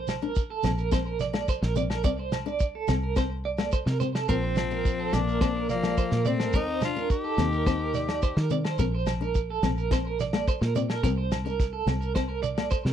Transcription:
Already playing: fingered electric bass A#1, clean electric guitar C5
0.08 snare, low agogo, shekere
0.22 steel-string acoustic guitar D4, clean electric guitar A#4, shekere
0.35 kick, shekere
0.50 clean electric guitar A4
0.63 fingered electric bass A#1, steel-string acoustic guitar C4, snare, low agogo, shekere
0.78 clean electric guitar A#4, shekere
0.92 steel-string acoustic guitar C4, clean electric guitar C5, kick, snare, low agogo, shekere
1.07 clean electric guitar A#4
1.20 clean electric guitar D5, snare, shekere
1.33 steel-string acoustic guitar A#3, snare, low agogo, shekere
1.48 clean electric guitar C5, kick, shekere
1.62 fingered electric bass A#1, clean electric guitar A#4, snare
1.76 steel-string acoustic guitar C4, clean electric guitar D5, shekere
1.90 clean electric guitar A#4, snare, low agogo
2.04 fingered electric bass C2, steel-string acoustic guitar C4, clean electric guitar D5, kick, shekere
2.19 clean electric guitar C5
2.32 snare, low agogo, shekere
2.46 steel-string acoustic guitar D4, clean electric guitar D5, shekere
2.60 kick, shekere
2.75 clean electric guitar A4
2.88 fingered electric bass C2, steel-string acoustic guitar C4, snare, low agogo, shekere
3.03 clean electric guitar A#4
3.16 steel-string acoustic guitar C4, clean electric guitar C5, kick, snare, low agogo, shekere
3.45 clean electric guitar D5
3.58 steel-string acoustic guitar A#3, snare, low agogo, shekere
3.72 clean electric guitar C5, kick, shekere
3.86 fingered electric bass C3, clean electric guitar A#4, snare
4.00 steel-string acoustic guitar C4, clean electric guitar C5, shekere
4.15 clean electric guitar A4, snare, low agogo, shekere
4.28 fingered electric bass A#1, trombone F3, tenor saxophone C4, steel-string acoustic guitar C4, clean electric guitar A#4, kick, shekere
4.43 clean electric guitar C5
4.56 trombone F3, tenor saxophone C4, snare, low agogo, shekere
4.71 clean electric guitar A#4, muted steel-string acoustic guitar stroke, shekere
4.85 kick, shekere
4.99 clean electric guitar A4
5.13 fingered electric bass A#1, trombone A#3, steel-string acoustic guitar C4, tenor saxophone D4, snare, low agogo, shekere
5.27 clean electric guitar A#4, shekere
5.41 steel-string acoustic guitar C4, clean electric guitar C5, kick, snare, low agogo, shekere
5.56 clean electric guitar A#4
5.69 trombone F3, tenor saxophone A#3, clean electric guitar D5, snare, shekere
5.83 steel-string acoustic guitar A#3, snare, low agogo, shekere
5.97 clean electric guitar C5, kick, shekere
6.11 fingered electric bass A#2, clean electric guitar A#4, snare
6.25 trombone A3, steel-string acoustic guitar C4, tenor saxophone C4, clean electric guitar D5, shekere
6.39 clean electric guitar A#4, snare, low agogo
6.53 fingered electric bass D#2, trombone C4, steel-string acoustic guitar C4, tenor saxophone D#4, clean electric guitar A#4, kick, shekere
6.68 clean electric guitar C5
6.81 trombone D4, tenor saxophone F4, snare, low agogo, shekere
6.96 steel-string acoustic guitar D4, clean electric guitar A#4, shekere
7.10 trombone D#4, tenor saxophone G4, kick, shekere
7.24 clean electric guitar A4
7.38 fingered electric bass D#2, steel-string acoustic guitar C4, snare, low agogo, shekere
7.52 clean electric guitar A#4, shekere
7.66 steel-string acoustic guitar C4, clean electric guitar C5, kick, snare, low agogo, shekere
7.80 clean electric guitar A#4
7.94 clean electric guitar D5, snare, shekere
8.09 snare, low agogo, shekere
8.22 clean electric guitar C5, kick, shekere
8.37 fingered electric bass D#3, clean electric guitar A#4, snare
8.50 steel-string acoustic guitar C4, clean electric guitar D5, shekere
8.65 clean electric guitar C5, snare, low agogo
8.78 fingered electric bass A#1, steel-string acoustic guitar C4, clean electric guitar A#4, kick, snare, shekere
8.95 clean electric guitar C5
9.07 snare, low agogo, shekere
9.21 steel-string acoustic guitar D4, clean electric guitar A#4, shekere
9.35 kick, shekere
9.50 clean electric guitar A4
9.63 fingered electric bass A#1, steel-string acoustic guitar C4, snare, low agogo, shekere
9.77 clean electric guitar A#4, shekere
9.91 steel-string acoustic guitar C4, clean electric guitar C5, kick, snare, low agogo, shekere
10.07 clean electric guitar A#4
10.19 clean electric guitar D5, snare, shekere
10.33 steel-string acoustic guitar A#3, snare, low agogo, shekere
10.48 clean electric guitar C5, kick, shekere
10.61 fingered electric bass A#2, clean electric guitar A#4, snare
10.75 steel-string acoustic guitar C4, clean electric guitar D5, shekere
10.90 clean electric guitar A#4, snare, low agogo
11.03 fingered electric bass C2, steel-string acoustic guitar C4, clean electric guitar A#4, kick, snare, shekere
11.18 clean electric guitar C5
11.32 snare, low agogo, shekere
11.45 steel-string acoustic guitar D4, clean electric guitar A#4, shekere
11.60 kick, snare, shekere
11.73 clean electric guitar A4
11.87 fingered electric bass C2, steel-string acoustic guitar C4, snare, low agogo, shekere
12.01 clean electric guitar A#4, shekere
12.15 steel-string acoustic guitar C4, clean electric guitar C5, kick, snare, low agogo, shekere
12.29 clean electric guitar A#4
12.43 clean electric guitar D5, shekere
12.57 steel-string acoustic guitar A#3, snare, low agogo, shekere
12.71 clean electric guitar C5, kick, shekere
12.85 fingered electric bass C3, clean electric guitar A#4, snare

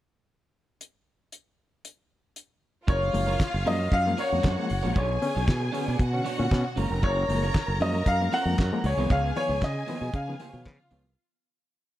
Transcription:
0.81 closed hi-hat
1.32 closed hi-hat
1.85 closed hi-hat
2.36 closed hi-hat
2.87 fingered electric bass F#1, clean electric guitar C#4 F4 A#4 C#5, violin section F4 F5, grand piano C#5, kick, closed hi-hat
3.01 reed electric piano G#3 A#3, muted clean electric guitar stroke
3.13 fingered electric bass F#1, reed electric piano F3 G#3 A#3, muted clean electric guitar stroke, open hi-hat
3.27 clean electric guitar C#4 F4 A#4 C#5
3.39 muted clean electric guitar stroke, kick, snare, clap, closed hi-hat
3.53 fingered electric bass F#1, muted clean electric guitar stroke
3.65 fingered electric bass F#2, reed electric piano F3 G#3 A#3, clean electric guitar C#4 F4 A#4 C#5, grand piano D#5, open hi-hat
3.79 clean electric guitar C#4 F4 A#4 C#5
3.92 fingered electric bass F#2, grand piano F5, muted clean electric guitar stroke, kick, closed hi-hat
4.05 reed electric piano F3 G#3 A#3, muted clean electric guitar stroke
4.17 clean electric guitar C#4 F4 A#4 C#5, violin section F#4 F#5, grand piano C#5, open hi-hat
4.31 fingered electric bass F2, reed electric piano F3 G#3 A#3, muted clean electric guitar stroke
4.43 fingered electric bass F#2, clean electric guitar C#4 F4 A#4 C#5, kick, snare, clap, closed hi-hat
4.57 reed electric piano F3 G#3 A#3, muted clean electric guitar stroke
4.69 fingered electric bass F#1, muted clean electric guitar stroke, open hi-hat
4.83 fingered electric bass A#1, reed electric piano F3 G#3 A#3, clean electric guitar C#4 F4 A#4 C#5
4.95 fingered electric bass B1, reed electric piano B2, clean electric guitar B3 D4 F#4 C#5, violin section G#4 G#5, grand piano C#5, kick, closed hi-hat
5.10 muted clean electric guitar stroke
5.22 reed electric piano D3 B3 C#4, muted clean electric guitar stroke, open hi-hat
5.35 fingered electric bass B1, clean electric guitar B3 D4 F#4 C#5
5.47 reed electric piano B2, fingered electric bass B2, muted clean electric guitar stroke, kick, snare, clap, closed hi-hat
5.60 muted clean electric guitar stroke
5.72 reed electric piano D3 B3 C#4, clean electric guitar B3 D4 F#4 C#5, open hi-hat
5.86 fingered electric bass B2, clean electric guitar B3 D4 F#4 D5, reed electric piano B3 C#4
5.99 fingered electric bass B2, violin section F#4 F#5, muted clean electric guitar stroke, kick, closed hi-hat
6.13 reed electric piano D3 B3 C#4, muted clean electric guitar stroke
6.24 reed electric piano B2, clean electric guitar B3 D4 F#4 C#5, open hi-hat
6.38 fingered electric bass A#2, reed electric piano D3 B3 C#4, muted clean electric guitar stroke
6.51 fingered electric bass B2, reed electric piano B3 C#4, kick, snare, clap, closed hi-hat
6.65 reed electric piano B2, muted clean electric guitar stroke
6.76 fingered electric bass F#1, reed electric piano G#3 A#3, clean electric guitar C#4 F4 A#4 C#5, violin section A#4 A#5, open hi-hat
6.90 fingered electric bass F1, muted clean electric guitar stroke
7.02 fingered electric bass F#1, clean electric guitar C#4 F4 A#4 C#5, grand piano C#5, kick, closed hi-hat
7.16 reed electric piano G#3 A#3, muted clean electric guitar stroke
7.29 fingered electric bass F#1, reed electric piano F3 G#3 A#3, muted clean electric guitar stroke, open hi-hat
7.42 clean electric guitar C#4 F4 A#4 C#5
7.54 muted clean electric guitar stroke, kick, snare, clap, closed hi-hat
7.68 fingered electric bass F#1, muted clean electric guitar stroke
7.80 fingered electric bass F#2, reed electric piano F3 G#3 A#3, clean electric guitar C#4 F4 A#4 C#5, grand piano D#5, open hi-hat
7.94 clean electric guitar C#4 F4 A#4 C#5
8.06 fingered electric bass F#2, grand piano F5, muted clean electric guitar stroke, kick, closed hi-hat
8.21 reed electric piano F3 G#3 A#3, muted clean electric guitar stroke
8.32 clean electric guitar C#4 F4 A#4 C#5, grand piano F#5, open hi-hat
8.46 fingered electric bass F2, reed electric piano F3 G#3 A#3, muted clean electric guitar stroke
8.58 fingered electric bass F#2, clean electric guitar C#4 F4 A#4 C#5, kick, snare, clap, closed hi-hat
8.72 reed electric piano F3 G#3 A#3, muted clean electric guitar stroke
8.83 fingered electric bass C#2, reed electric piano C#3, violin section G#4 G#5, grand piano C#5, muted clean electric guitar stroke, open hi-hat
8.97 fingered electric bass C2, reed electric piano D#3 F3 B3, clean electric guitar B3 F4 G#4 C#5
9.10 fingered electric bass C#2, reed electric piano C#3, clean electric guitar B3 F4 G#4 C#5, grand piano F5, kick, closed hi-hat
9.24 muted clean electric guitar stroke
9.36 reed electric piano D#3 F3 B3, grand piano C#5, muted clean electric guitar stroke, open hi-hat
9.49 fingered electric bass C#2, reed electric piano F3 B3, clean electric guitar B3 F4 G#4 C#5
9.61 fingered electric bass C#3, reed electric piano C#3, grand piano D#5, muted clean electric guitar stroke, kick, snare, clap, closed hi-hat
9.75 muted clean electric guitar stroke
9.87 reed electric piano D#3 F3 B3, clean electric guitar B3 F4 G#4 C#5, open hi-hat
10.01 fingered electric bass B2, reed electric piano F3 B3, clean electric guitar B3 F4 G#4 D#5
10.14 fingered electric bass C#3, grand piano F5, muted clean electric guitar stroke, kick, closed hi-hat
10.28 reed electric piano D#3 F3 B3, muted clean electric guitar stroke
10.40 reed electric piano C#3, clean electric guitar B3 F4 G#4 C#5, open hi-hat
10.52 fingered electric bass B2, reed electric piano D#3 F3 B3, clean electric guitar B3 F4 G#4 C#5
10.65 fingered electric bass C#3, reed electric piano F3 B3, violin section F4 F5, kick, snare, clap, closed hi-hat
10.79 reed electric piano C#3, muted clean electric guitar stroke
10.91 fingered electric bass C#2, reed electric piano F3 B3, clean electric guitar B3 F4 G#4 C#5, open hi-hat
11.04 fingered electric bass C2, muted clean electric guitar stroke

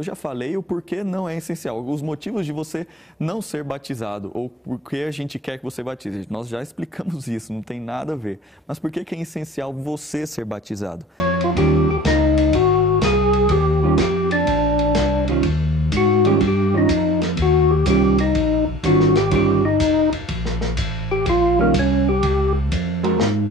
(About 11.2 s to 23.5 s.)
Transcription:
Already playing: tonewheel organ F2 C#5
11.41 tonewheel organ F4, ride
11.56 tonewheel organ D#2 G4, hollow-body jazz guitar D#3 G3 C#4 F4, kick, ride
11.89 tonewheel organ D#2 G4
12.04 tonewheel organ C#2 D#4, kick, snare, hi-hat pedal, ride
12.37 ride
12.53 tonewheel organ G#1 F#4, kick, ride
13.01 tonewheel organ C2 G#4, kick, snare, hi-hat pedal, ride
13.33 ride
13.49 tonewheel organ D#2 G4, kick, ride
13.83 hollow-body jazz guitar D#3 G3 C#4 F4
13.98 tonewheel organ F2 G4, kick, snare, hi-hat pedal, ride
14.31 tonewheel organ D4, ride
14.47 tonewheel organ A#1, kick, ride
14.79 ride
14.95 tonewheel organ C2, kick, snare, hi-hat pedal, ride
15.28 hollow-body jazz guitar D#3 G3 C#4 F4, ride
15.43 tonewheel organ D#2, kick, ride
15.92 tonewheel organ G#2, kick, hi-hat pedal, ride
15.97 tonewheel organ F#4
16.25 hollow-body jazz guitar D#3 G3 C#4 F4, tonewheel organ G4, ride
16.41 tonewheel organ G2, kick, ride
16.48 tonewheel organ G4
16.74 hollow-body jazz guitar D#3 G3 C#4 F4, tonewheel organ D#4
16.89 tonewheel organ F2, kick, hi-hat pedal, ride
17.22 snare, ride
17.37 tonewheel organ D#2, kick, ride
17.42 tonewheel organ F#4
17.71 tonewheel organ G4
17.86 tonewheel organ C2, hollow-body jazz guitar D#3 G3 C#4 F4, kick, hi-hat pedal, ride
17.90 tonewheel organ G4
18.18 tonewheel organ D#4, ride
18.35 tonewheel organ A#1, kick, ride
18.67 tonewheel organ A#1
18.83 tonewheel organ G#1 F#4, hollow-body jazz guitar D#3 G3 C#4 F4, kick, hi-hat pedal, ride
19.00 snare
19.15 tonewheel organ G4, snare, ride
19.31 tonewheel organ G1, hollow-body jazz guitar D#3 G3 C#4 F4, kick, ride
19.36 tonewheel organ G4
19.65 tonewheel organ D#4
19.80 tonewheel organ F1, kick, hi-hat pedal, ride
20.12 tonewheel organ F1, ride
20.28 tonewheel organ A#1, kick, ride
20.45 snare
20.61 snare
20.77 tonewheel organ A1, kick, hi-hat pedal, ride
21.11 tonewheel organ G4
21.26 tonewheel organ A#1 F4, kick, ride
21.59 hollow-body jazz guitar D#3 G3 C#4 F4, tonewheel organ A#3
21.74 tonewheel organ C2, kick, hi-hat pedal, ride
21.79 tonewheel organ C#4
22.09 tonewheel organ G4
22.23 tonewheel organ C#2, kick, ride
22.72 tonewheel organ F2, kick, hi-hat pedal, ride
23.03 hollow-body jazz guitar G#3 C4 F#4 A#4, ride
23.19 tonewheel organ G#2, snare

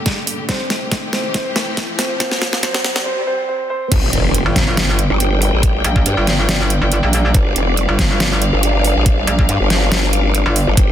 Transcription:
Already playing: string section G2 A#2 D3 G4, grand piano A3 A4, riser
0.06 kick, snare, closed hi-hat
0.27 open hi-hat
0.49 string section F2 C3 A3 G4, grand piano C4 C5, kick, snare, closed hi-hat
0.70 snare, closed hi-hat
0.92 kick, snare, closed hi-hat
1.13 grand piano C4 C5, snare, closed hi-hat
1.34 grand piano C4 C5, kick, snare, closed hi-hat
1.56 snare, closed hi-hat
1.77 kick, snare, closed hi-hat
1.99 grand piano C4 C5, snare, open hi-hat
2.20 grand piano C4 C5, kick, snare, closed hi-hat
2.32 snare
2.42 snare, closed hi-hat
2.53 snare
2.63 grand piano C4 C5, kick, snare, closed hi-hat
2.74 snare
2.85 snare, closed hi-hat
2.96 snare
3.06 grand piano C4 C5
3.27 grand piano C4 C5
3.49 grand piano C4 C5
3.70 grand piano C4 C5
3.92 wobble bass G1, string section G3 D4 D5 G5, kick, closed hi-hat, crash, impact
4.13 wobble bass F1, closed hi-hat
4.34 closed hi-hat
4.46 wobble bass G1
4.56 kick, snare, closed hi-hat
4.77 snare, closed hi-hat
4.99 closed hi-hat
5.10 wobble bass G1
5.20 closed hi-hat
5.42 open hi-hat
5.53 wobble bass A1
5.63 kick, closed hi-hat
5.84 wobble bass A#1, closed hi-hat
5.96 kick
6.06 wobble bass G2, closed hi-hat
6.17 wobble bass G1
6.27 snare, closed hi-hat
6.49 snare, closed hi-hat
6.70 closed hi-hat
6.81 wobble bass G1
6.92 closed hi-hat
7.03 wobble bass A#1
7.13 open hi-hat
7.34 wobble bass G1, kick, closed hi-hat
7.56 wobble bass F1, closed hi-hat
7.77 closed hi-hat
7.89 wobble bass G1
7.99 kick, snare, closed hi-hat
8.20 snare, closed hi-hat
8.42 closed hi-hat
8.53 wobble bass G1
8.63 closed hi-hat
8.85 open hi-hat
8.96 wobble bass A1
9.06 kick, closed hi-hat
9.27 wobble bass A#1, closed hi-hat
9.39 kick
9.49 wobble bass G2, closed hi-hat
9.60 wobble bass G1
9.70 snare, closed hi-hat
9.92 snare, closed hi-hat
10.13 closed hi-hat
10.35 closed hi-hat
10.46 wobble bass G1
10.56 open hi-hat
10.67 wobble bass G1
10.77 wobble bass G1, string section C5 G5, kick, closed hi-hat

